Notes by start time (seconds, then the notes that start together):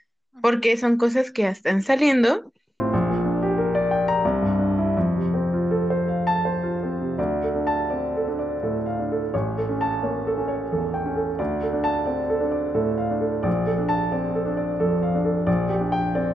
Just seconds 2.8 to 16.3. Already playing: A1 A2 C4 F4 C5 F5 C6
2.93 A#1
3.10 A#2
3.25 D4
3.43 G4
3.58 A#4
3.75 D5
3.91 G5
4.08 A#5
4.25 C2
4.42 G2
4.59 D4
4.78 E4
4.97 F2
5.16 C3
5.34 C4
5.53 F4
5.71 A4
5.90 C5
6.08 F5
6.27 A5
6.45 C5
6.63 F4
6.83 C4
7.02 C3
7.18 D2 D5
7.44 A4
7.55 D4
7.67 A5
7.90 C4 D5
8.17 A4
8.28 D4
8.39 D5
8.63 A2 A4
8.86 F5
8.99 D4
9.12 A4
9.34 A1 C#5
9.58 A4
9.69 C#4
9.81 A5
10.03 A#3 C#5
10.27 A4
10.38 C#4
10.48 C#5
10.72 E2 A4
10.94 G5
11.06 C#4
11.16 A4
11.39 D2 D5
11.63 A4
11.73 D4
11.84 A5
12.06 C4 D5
12.30 A4
12.40 D4
12.52 D5
12.75 A2 A4
12.98 F5
13.11 D4
13.21 A4
13.43 A#1 D5
13.66 A4
13.78 D4
13.89 A5
14.12 C4 D5
14.35 A4
14.46 D4
14.57 D5
14.80 F2 A4
15.03 F5
15.15 D4
15.25 A4
15.46 A#1 D5
15.69 G4
15.81 D4
15.92 G5
16.15 C4 D5